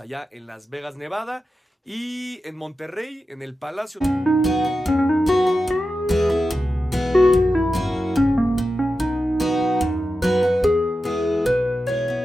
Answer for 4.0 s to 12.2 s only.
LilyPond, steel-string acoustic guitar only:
\new Staff \with { instrumentName = "Steel-string acoustic guitar" } { \time 4/4 \key e \major \tempo 4 = 146 << { r4 <fis b dis' fis'>8 <dis' fis'>8 r4 <fis b dis' fis'>8 <dis' fis'>8 | r4 <e gis b e'>8 <b e'>8 r4 <e gis b e'>4 | r4 <fis ais cis' fis'>4 r2 | r4 <fis b dis' fis'>4 r4 <fis b dis' fis'>8 <dis' fis'>8 |
r4 <e gis b e'>4 r4 <e gis b e'>8 <b e'>8 | } \\ { b,2 fis,2 | e,2 b,2 | fis,2 gis,4 ais,4 | b,2 fis,2 |
e,2 b,2 | } >> }